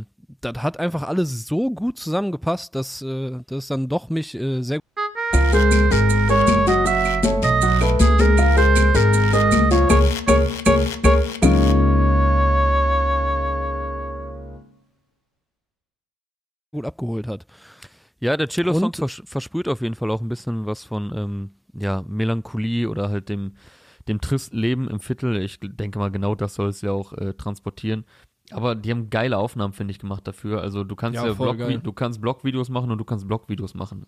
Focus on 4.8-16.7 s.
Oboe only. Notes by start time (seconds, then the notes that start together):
4.97 G#4
5.17 A#4
5.54 C5
5.92 A#4
6.30 C#5
6.68 D#5
6.87 E5
7.44 D#5
8.01 G#4
8.21 A#4
8.58 C5
8.96 A#4
9.34 D#5
9.72 C#5
9.90 C#5
10.27 C#5
10.66 C#5
11.04 C#5
11.43 C#5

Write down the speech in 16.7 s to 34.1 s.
gut abgeholt hat. Ja, der Cello-Song vers versprüht auf jeden Fall auch ein bisschen was von ähm, ja, Melancholie oder halt dem, dem tristen Leben im Viertel. Ich denke mal, genau das soll es ja auch äh, transportieren. Aber die haben geile Aufnahmen, finde ich, gemacht dafür. Also du kannst Ja, ja, Blog geil. du kannst Blogvideos machen und du kannst Blogvideos machen.